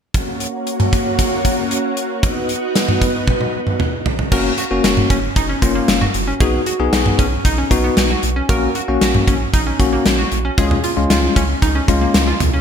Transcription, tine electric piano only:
4.32 A#3 C#4 F#4
4.71 A#3 C#4 F#4
5.62 A#3 C#4 F4
6.41 B3 D#4 F#4
6.80 B3 D#4 G#4
7.71 B3 D#4 F#4
8.49 A#3 C#4 F#4
8.88 A#3 C#4 F#4
9.80 A#3 C#4 F#4
10.58 G#3 C#4 F4
10.97 G#3 C#4 F4
11.88 G#3 C#4 F4

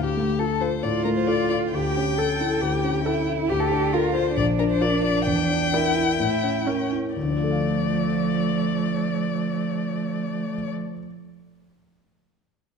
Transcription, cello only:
0.83 F4
1.74 G4
2.18 A4
2.61 G4
3.05 E4
3.50 G4
3.93 F4
4.37 D4
5.74 E4
6.19 E4
6.66 C#4
7.16 F3

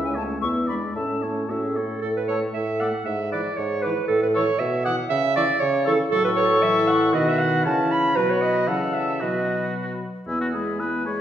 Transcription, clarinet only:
Already playing: E4
0.16 C#4
0.42 E4
0.68 D4
0.95 E4
1.22 C#4
1.48 F#4
1.63 G#4
1.75 A4
2.01 A4
2.17 B4
2.28 C#5
2.54 E5
2.80 F#5
3.06 E5
3.32 D5
3.57 C#5
3.83 B4
4.08 A4
4.23 B4
4.35 C#5
4.59 E5
4.85 F#5
5.10 E5
5.36 D5
5.60 C#5
5.87 A4
6.11 A4
6.25 B4
6.36 C#5
6.63 E5
6.88 F#5
7.14 D#5
7.28 E5
7.39 F#5
7.66 A5
7.91 B5
8.16 B4
8.30 C#5
8.41 D#5
8.68 F#5
8.94 E5
9.22 D#5
10.27 E4
10.54 G#4
10.80 E4
11.05 G#4

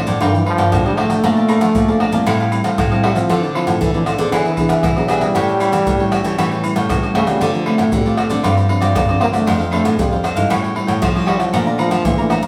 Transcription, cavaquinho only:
0.06 A4 C5 D5
0.20 F4 A#4 D5 G5
0.34 A#4 D5 G5
0.46 muted cavaquinho stroke
0.57 A#4 D5 G5
0.84 A#4 D5 G5
0.97 F4 A#4 D5 G5
1.09 A#4 D5 G5
1.23 A#4 D5 F5 A5
1.37 D5 F5 A5
1.49 A#4 D5 F5 A5
1.61 muted cavaquinho stroke
1.88 D5 F5 A5
2.01 A#4 D5 F5 A5
2.13 D5 F5 A5
2.26 E4 A4 C5 F5
2.40 A4 C5 F5
2.52 muted cavaquinho stroke
2.64 A4 C5 F5
2.91 A4 C5 F5
3.03 E4 A4 C5 F5
3.16 A4 C5 F5
3.30 F4 A4 C5 D5
3.44 A4 C5 D5
3.55 F4 A4 C5 D5
3.68 muted cavaquinho stroke
3.95 A4 C5 D5
4.07 F4 A4 C5 D5
4.19 A4 C5 D5
4.33 D4 G#4 B4 E5
4.46 G#4 B4 E5
4.59 muted cavaquinho stroke
4.71 G#4 B4 E5
4.98 G#4 B4 E5
5.10 D4 G#4 B4 E5
5.22 G#4 B4 E5
5.35 G4 A4 C#5 G5
5.48 A4 C#5 G5
5.60 G4 A4 C#5 G5
5.72 muted cavaquinho stroke
6.00 A4 C#5 G5
6.12 G4 A4 C#5 G5
6.24 A4 C#5 G5
6.38 G4 A4 C#5 G5
6.51 A4 C#5 G5
6.63 muted cavaquinho stroke
6.76 A4 C#5 G5
7.03 A4 C#5 G5
7.15 G4 A4 C#5 G5
7.27 A4 C#5 G5
7.41 F4 A4 C5 D5
7.55 A4 C5
7.66 F4 A4 C5 D5
7.79 muted cavaquinho stroke
8.06 A4 C5 D5
8.17 F4 A4 C5 D5
8.29 A4 C5 D5
8.43 F4 G4 C5 D5
8.56 G4 C5 D5
8.68 muted cavaquinho stroke
8.80 G4 C5 D5
9.08 G4 C5 D5
9.20 F4 G4 C5 D5
9.32 G4 C5 D5
9.46 D4 A4 C5 F5
9.59 A4 C5 F5
9.71 D4 A4 C5 F5
9.84 muted cavaquinho stroke
10.11 A4 C5 F5
10.23 D4 A4 C5 F5
10.35 A4 C5 F5
10.50 G4 A4 C#5 G5
10.63 A4 C#5 G5
10.75 muted cavaquinho stroke
10.87 A4 C#5 G5
11.14 A4 C#5 G5
11.26 G4 A4 C#5 G5
11.39 A4 C#5 G5
11.53 A4 D5 F5 A#5
11.66 D5 F5 A#5
11.78 A4 D5 F5 A#5
11.90 muted cavaquinho stroke
12.18 D5 F5 A#5
12.30 A4 D5 F5 A#5
12.42 D5 F5 A#5

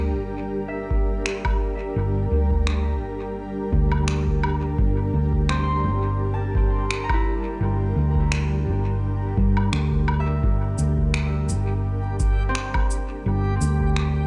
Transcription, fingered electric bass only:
Already playing: D2
0.20 G1
1.96 G1
2.31 D2
3.02 G1
3.72 D2
4.78 G1
5.14 D2
5.84 G1
7.61 G1
7.96 D2
8.67 G1
9.37 G2
9.72 D2
10.43 G1
10.79 D2
11.49 G1
13.26 G1
13.61 D2

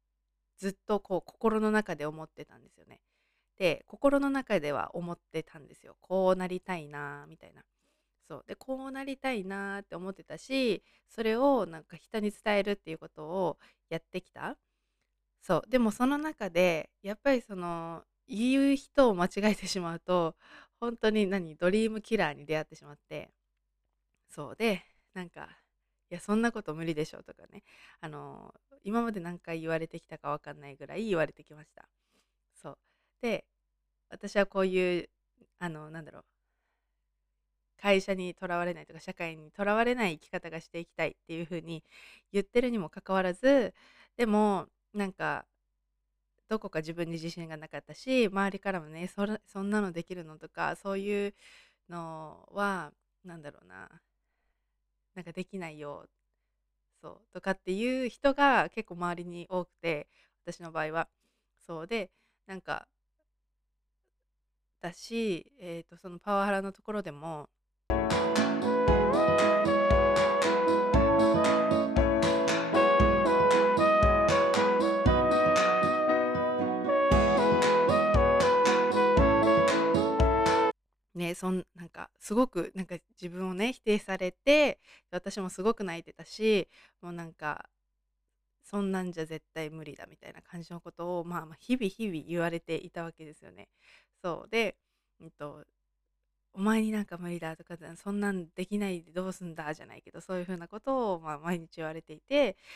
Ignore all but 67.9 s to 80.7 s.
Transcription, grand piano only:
Already playing: A3 E4 F#4 C#5 D#5
68.87 G#3 E4 F#4 B4
69.13 G#3 E4 F#4 B4
69.89 G#3 E4 F#4 B4
70.93 A3 C#4 E4 C#5
71.18 A3 C#4 E4 C#5
71.96 A3 C#4 E4 C#5
72.73 G#3 E4 F#4 B4
73.24 G#3 E4 F#4 B4
74.01 G#3 E4 F#4 C#5
75.05 B3 D#4 F#4 D#5
75.30 B3 D#4 F#4 D#5
76.08 B3 D#4 F#4 D#5
77.10 B3 F#4 G#4 E5
77.36 B3 F#4 G#4 E5
78.13 B3 F#4 G#4 B4
79.16 C#4 E4 A4 E5
79.41 C#4 E4 A4 E5
80.19 C#4 E4 A4 E5

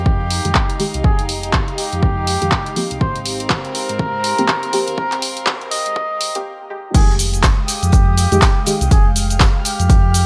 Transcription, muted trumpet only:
Already playing: G4
1.04 G#4
1.78 G4
3.01 C5
3.75 A#4
4.98 A#4
5.72 D#5
6.95 G#4
7.68 G4
8.91 G#4
9.65 G4

